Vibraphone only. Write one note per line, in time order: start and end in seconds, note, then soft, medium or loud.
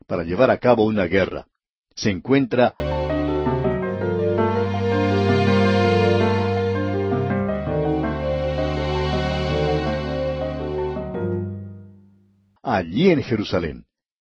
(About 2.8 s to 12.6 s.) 2.80 2.97 C5 medium
3.10 3.33 D4 medium
3.28 3.51 F#4 medium
4.01 4.25 A4 medium
4.19 4.43 F4 medium
4.56 4.80 A#4 medium
4.92 5.16 D4 medium
5.11 5.34 G4 medium
5.84 6.08 A4 medium
6.02 6.26 F4 medium
6.39 6.62 A#4 medium
6.75 6.99 D4 medium
6.94 7.17 G4 medium
7.67 7.90 A4 medium
7.85 8.09 D#4 medium
8.22 8.45 C5 medium
8.58 8.82 D4 medium
8.76 9.00 F#4 medium
9.50 9.73 A4 medium
9.68 9.92 D#4 medium
10.04 10.28 C5 medium
10.41 10.65 D4 medium
10.59 10.83 F#4 medium
11.14 11.31 F4 medium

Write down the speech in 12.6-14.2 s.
allí en Jerusalén.